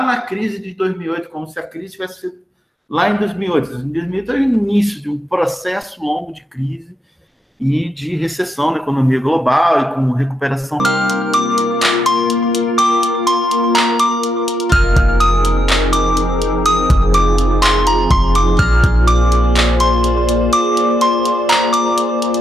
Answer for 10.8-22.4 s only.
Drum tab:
HH |x-x-x-x-x-x-x-x-|x-x-x-x-x-x-x-xx|x-x-x-x-x-x-x-x-|x-x-x-x-x-x-x-x-|
CP |--------x-------|--------x-------|--------x-------|--------x-------|
BD |----------------|----------------|o-o-------------|--o---------o---|

HH |x-x-x-x-x-x-x-x-|x-x-x-x-x-x-x-xx|
CP |--------x-------|--------x-------|
BD |o-o-------------|----------------|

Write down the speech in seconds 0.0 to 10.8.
na crise de 2008, como se a crise tivesse sido lá em 2008. Em 2008 é o início de um processo longo de crise e de recessão na economia global e com recuperação